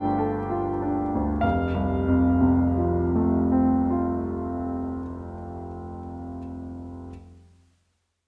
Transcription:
0, 0, Header, 1, 2, 480
1, 0, Start_track
1, 0, Key_signature, -1, "major"
1, 0, Tempo, 1244813
1, 553, Time_signature, 6, 3, 24, 8
1, 553, Tempo, 1178782
1, 1513, Tempo, 1121495
1, 3432, End_track
2, 0, Start_track
2, 0, Title_t, "Grand piano"
2, 0, Program_c, 0, 0
2, 0, Control_c, 0, 64, 127
2, 0, Note_on_c, 0, 31, 55
2, 0, Note_on_c, 0, 38, 34
2, 0, Note_on_c, 0, 58, 40
2, 0, Note_on_c, 0, 62, 37
2, 0, Note_on_c, 0, 65, 42
2, 0, Note_on_c, 0, 67, 50
2, 0, Note_on_c, 0, 69, 37
2, 0, Note_on_c, 0, 72, 64
2, 0, Note_on_c, 0, 79, 68
2, 0, Note_on_c, 0, 84, 91
2, 72, Note_off_c, 0, 69, 0
2, 72, Note_on_c, 0, 69, 38
2, 146, Note_off_c, 0, 62, 0
2, 192, Note_off_c, 0, 65, 0
2, 192, Note_on_c, 0, 65, 35
2, 266, Note_off_c, 0, 69, 0
2, 317, Note_on_c, 0, 62, 38
2, 391, Note_off_c, 0, 65, 0
2, 443, Note_off_c, 0, 38, 0
2, 443, Note_on_c, 0, 38, 29
2, 509, Note_off_c, 0, 62, 0
2, 538, Note_off_c, 0, 31, 0
2, 539, Note_off_c, 0, 67, 0
2, 544, Note_on_c, 0, 77, 54
2, 550, Note_off_c, 0, 79, 0
2, 552, Note_on_c, 0, 29, 43
2, 555, Note_off_c, 0, 38, 0
2, 562, Control_c, 0, 64, 0
2, 563, Note_off_c, 0, 84, 0
2, 565, Note_off_c, 0, 72, 0
2, 566, Note_off_c, 0, 58, 0
2, 644, Control_c, 0, 64, 127
2, 679, Note_on_c, 0, 36, 40
2, 816, Note_on_c, 0, 41, 41
2, 950, Note_on_c, 0, 48, 36
2, 1099, Note_on_c, 0, 53, 37
2, 1254, Note_on_c, 0, 57, 34
2, 1401, Note_on_c, 0, 60, 36
2, 1561, Note_on_c, 0, 65, 34
2, 2029, Note_off_c, 0, 77, 0
2, 2037, Note_off_c, 0, 29, 0
2, 2171, Note_off_c, 0, 36, 0
2, 2315, Note_off_c, 0, 41, 0
2, 2456, Note_off_c, 0, 48, 0
2, 2612, Note_off_c, 0, 53, 0
2, 2624, Note_off_c, 0, 60, 0
2, 2625, Note_off_c, 0, 65, 0
2, 2626, Note_off_c, 0, 57, 0
2, 2928, Control_c, 0, 64, 0
2, 3432, End_track
0, 0, End_of_file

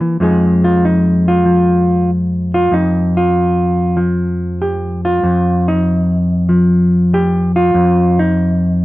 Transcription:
0, 0, Header, 1, 2, 480
1, 0, Start_track
1, 0, Key_signature, -4, "minor"
1, 0, Tempo, 628009
1, 157, Time_signature, 4, 2, 24, 8
1, 6758, End_track
2, 0, Start_track
2, 0, Title_t, "Hollow-body jazz guitar"
2, 0, Program_c, 0, 26
2, 0, Note_on_c, 0, 58, 50
2, 0, Note_on_c, 0, 64, 71
2, 5, Note_on_c, 0, 52, 56
2, 141, Note_off_c, 0, 58, 0
2, 154, Note_on_c, 0, 41, 73
2, 156, Note_off_c, 0, 52, 0
2, 158, Note_off_c, 0, 64, 0
2, 161, Note_on_c, 0, 53, 49
2, 169, Note_on_c, 0, 56, 49
2, 172, Note_on_c, 0, 63, 49
2, 179, Note_on_c, 0, 68, 50
2, 489, Note_off_c, 0, 68, 0
2, 492, Note_on_c, 0, 65, 81
2, 640, Note_off_c, 0, 65, 0
2, 646, Note_off_c, 0, 63, 0
2, 649, Note_on_c, 0, 63, 78
2, 972, Note_off_c, 0, 63, 0
2, 979, Note_on_c, 0, 65, 85
2, 1110, Note_off_c, 0, 53, 0
2, 1113, Note_on_c, 0, 53, 59
2, 1603, Note_off_c, 0, 65, 0
2, 1944, Note_on_c, 0, 65, 92
2, 2073, Note_off_c, 0, 41, 0
2, 2076, Note_on_c, 0, 41, 75
2, 2086, Note_off_c, 0, 65, 0
2, 2092, Note_on_c, 0, 63, 83
2, 2115, Note_off_c, 0, 53, 0
2, 2413, Note_off_c, 0, 63, 0
2, 2423, Note_on_c, 0, 65, 83
2, 3032, Note_on_c, 0, 53, 62
2, 3045, Note_off_c, 0, 65, 0
2, 3529, Note_on_c, 0, 67, 73
2, 3851, Note_off_c, 0, 67, 0
2, 3860, Note_on_c, 0, 65, 84
2, 3997, Note_off_c, 0, 41, 0
2, 4000, Note_on_c, 0, 41, 77
2, 4002, Note_off_c, 0, 56, 0
2, 4333, Note_off_c, 0, 65, 0
2, 4343, Note_on_c, 0, 63, 84
2, 4366, Note_off_c, 0, 53, 0
2, 4960, Note_on_c, 0, 53, 59
2, 4965, Note_off_c, 0, 63, 0
2, 5458, Note_on_c, 0, 67, 87
2, 5775, Note_off_c, 0, 67, 0
2, 5778, Note_on_c, 0, 65, 89
2, 5909, Note_off_c, 0, 41, 0
2, 5918, Note_on_c, 0, 41, 76
2, 6252, Note_off_c, 0, 65, 0
2, 6262, Note_on_c, 0, 63, 83
2, 6285, Note_off_c, 0, 53, 0
2, 6758, Note_off_c, 0, 41, 0
2, 6758, Note_off_c, 0, 63, 0
2, 6758, End_track
0, 0, End_of_file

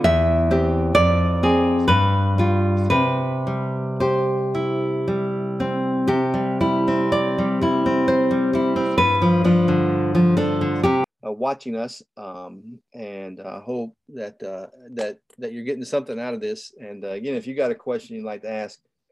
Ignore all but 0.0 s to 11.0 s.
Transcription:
0, 0, Header, 1, 2, 480
1, 0, Start_track
1, 0, Key_signature, 0, "major"
1, 0, Tempo, 920245
1, 32, Time_signature, 3, 2, 24, 8
1, 993, Tempo, 1013514
1, 1473, Tempo, 1081081
1, 2433, Tempo, 1022147
1, 3393, Tempo, 936037
1, 5403, End_track
2, 0, Start_track
2, 0, Title_t, "Nylon-string guitar"
2, 0, Program_c, 0, 24
2, 22, Note_on_c, 0, 76, 77
2, 27, Note_on_c, 0, 40, 57
2, 265, Note_on_c, 0, 60, 41
2, 267, Note_on_c, 0, 67, 45
2, 480, Note_off_c, 0, 76, 0
2, 482, Note_off_c, 0, 60, 0
2, 483, Note_off_c, 0, 67, 0
2, 487, Note_off_c, 0, 40, 0
2, 494, Note_on_c, 0, 74, 73
2, 495, Note_on_c, 0, 41, 55
2, 746, Note_on_c, 0, 60, 40
2, 748, Note_on_c, 0, 68, 42
2, 968, Note_off_c, 0, 74, 0
2, 972, Note_off_c, 0, 60, 0
2, 973, Note_off_c, 0, 68, 0
2, 974, Note_off_c, 0, 41, 0
2, 979, Note_on_c, 0, 71, 60
2, 985, Note_on_c, 0, 43, 51
2, 1219, Note_on_c, 0, 55, 36
2, 1224, Note_on_c, 0, 65, 41
2, 1448, Note_off_c, 0, 71, 0
2, 1451, Note_off_c, 0, 55, 0
2, 1454, Note_off_c, 0, 65, 0
2, 1455, Note_off_c, 0, 43, 0
2, 1465, Note_on_c, 0, 71, 61
2, 1470, Note_on_c, 0, 48, 44
2, 1717, Note_on_c, 0, 55, 32
2, 1933, Note_off_c, 0, 71, 0
2, 1955, Note_on_c, 0, 72, 42
2, 1959, Note_on_c, 0, 67, 34
2, 2196, Note_on_c, 0, 64, 30
2, 2426, Note_off_c, 0, 55, 0
2, 2431, Note_on_c, 0, 55, 32
2, 2660, Note_off_c, 0, 72, 0
2, 2677, Note_on_c, 0, 60, 30
2, 2680, Note_off_c, 0, 67, 0
2, 2892, Note_off_c, 0, 48, 0
2, 2901, Note_on_c, 0, 67, 59
2, 2904, Note_on_c, 0, 48, 50
2, 2912, Note_off_c, 0, 55, 0
2, 2912, Note_off_c, 0, 60, 0
2, 2913, Note_off_c, 0, 64, 0
2, 3023, Note_on_c, 0, 55, 35
2, 3144, Note_off_c, 0, 55, 0
2, 3150, Note_on_c, 0, 55, 34
2, 3150, Note_on_c, 0, 64, 38
2, 3277, Note_on_c, 0, 60, 34
2, 3367, Note_off_c, 0, 67, 0
2, 3391, Note_on_c, 0, 74, 59
2, 3520, Note_off_c, 0, 55, 0
2, 3526, Note_on_c, 0, 55, 36
2, 3638, Note_off_c, 0, 55, 0
2, 3643, Note_off_c, 0, 64, 0
2, 3644, Note_on_c, 0, 55, 31
2, 3649, Note_on_c, 0, 64, 39
2, 3763, Note_off_c, 0, 60, 0
2, 3770, Note_on_c, 0, 60, 34
2, 3862, Note_off_c, 0, 74, 0
2, 3882, Note_on_c, 0, 72, 50
2, 3994, Note_off_c, 0, 55, 0
2, 4000, Note_on_c, 0, 55, 36
2, 4110, Note_off_c, 0, 55, 0
2, 4116, Note_on_c, 0, 55, 36
2, 4117, Note_off_c, 0, 64, 0
2, 4123, Note_on_c, 0, 64, 38
2, 4226, Note_off_c, 0, 60, 0
2, 4232, Note_on_c, 0, 60, 35
2, 4321, Note_off_c, 0, 48, 0
2, 4326, Note_off_c, 0, 55, 0
2, 4327, Note_off_c, 0, 72, 0
2, 4330, Note_off_c, 0, 64, 0
2, 4343, Note_on_c, 0, 71, 63
2, 4344, Note_on_c, 0, 43, 46
2, 4347, Note_off_c, 0, 60, 0
2, 4466, Note_on_c, 0, 53, 38
2, 4577, Note_off_c, 0, 53, 0
2, 4583, Note_on_c, 0, 53, 36
2, 4585, Note_on_c, 0, 62, 36
2, 4704, Note_on_c, 0, 50, 36
2, 4937, Note_off_c, 0, 53, 0
2, 4943, Note_on_c, 0, 53, 38
2, 5049, Note_off_c, 0, 71, 0
2, 5053, Note_off_c, 0, 53, 0
2, 5054, Note_off_c, 0, 62, 0
2, 5056, Note_on_c, 0, 69, 54
2, 5059, Note_on_c, 0, 53, 34
2, 5061, Note_on_c, 0, 62, 38
2, 5175, Note_off_c, 0, 50, 0
2, 5181, Note_on_c, 0, 50, 37
2, 5286, Note_off_c, 0, 53, 0
2, 5287, Note_off_c, 0, 62, 0
2, 5291, Note_off_c, 0, 43, 0
2, 5294, Note_off_c, 0, 69, 0
2, 5296, Note_on_c, 0, 67, 56
2, 5300, Note_off_c, 0, 50, 0
2, 5302, Note_on_c, 0, 48, 45
2, 5403, Note_off_c, 0, 48, 0
2, 5403, Note_off_c, 0, 67, 0
2, 5403, End_track
0, 0, End_of_file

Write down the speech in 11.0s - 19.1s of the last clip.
uh, watching us, um, and uh, hope that uh, that that you're getting something out of this. And uh, again, if you got a question you'd like to ask,